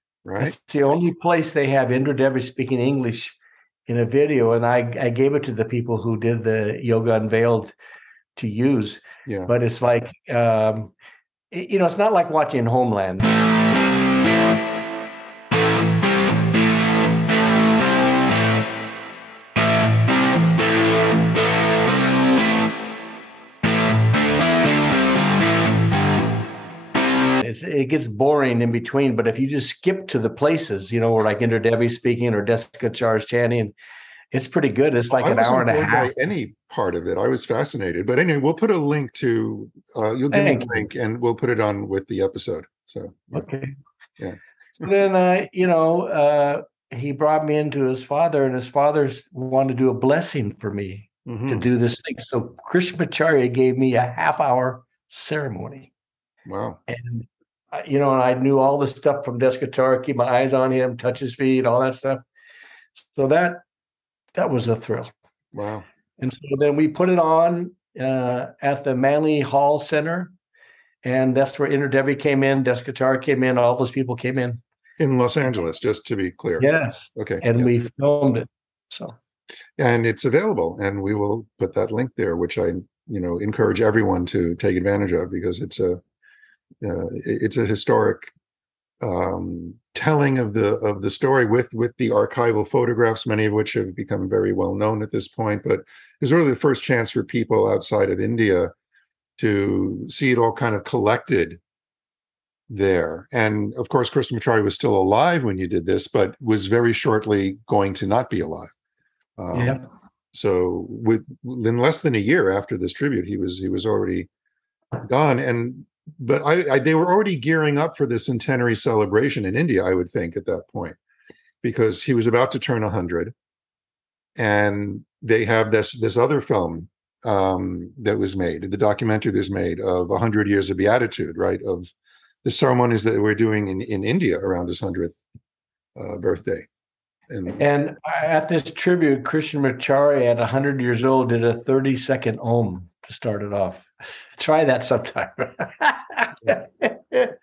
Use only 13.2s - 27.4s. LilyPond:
\new Staff \with { instrumentName = "Overdriven electric guitar" } { \clef bass \time 4/4 \key a \minor \tempo 4 = 118 <a, e a>4 <c g c'>4 <a, e a>8 r4. | r8 <a, e a>8 <a, e>8 <c g c'>8 <a, e>8 <a, e a>4 <a, e>8 | <a, e a>4 <c g c'>4 <a, e a>8 r4. | r8 <a, e a>8 <a, e>8 <c g c'>8 <a, e>8 <a, e a>4 <a, e>8 |
<a, e a>4 <c g c'>4 <a, e a>8 r4. | r8 <a, e a>8 <a, e>8 <d a d'>8 <e b e'>8 <d a d'>8 <c g c'>8 <g, d g>8 | <a, e a>8 <a, e>8 <g, d g>8 <a, e>8 r4 <c g c'>4 | }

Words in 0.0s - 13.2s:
right? It's the only place they have Indra Devi speaking English in a video, and I I gave it to the people who did the yoga unveiled to use. Yeah. But it's like um, you know, it's not like watching Homeland.